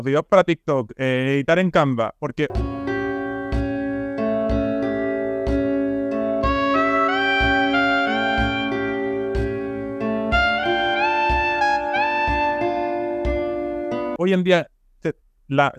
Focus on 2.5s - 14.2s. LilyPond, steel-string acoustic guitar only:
\new Staff \with { instrumentName = "Steel-string acoustic guitar" } { \time 12/8 \key a \dorian \tempo 4. = 62 << { cis'8 g'4 cis'4 a8 cis'8 g'4 cis'4 a8 | cis'8 g'4 cis'4 a8 cis'8 g'4 cis'4 a8 | d'8 f'4 d'4 b8 d'8 f'4 d'4 b8 | } \\ { a,4 r8 a,4 r8 a,4 r8 a,4 r8 | a,4 r8 a,4 r8 a,4 r8 a,4 r8 | g,4 r8 g,4 r8 g,4 r8 g,4 r8 | } >> }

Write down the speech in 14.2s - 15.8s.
hoy en día te, la,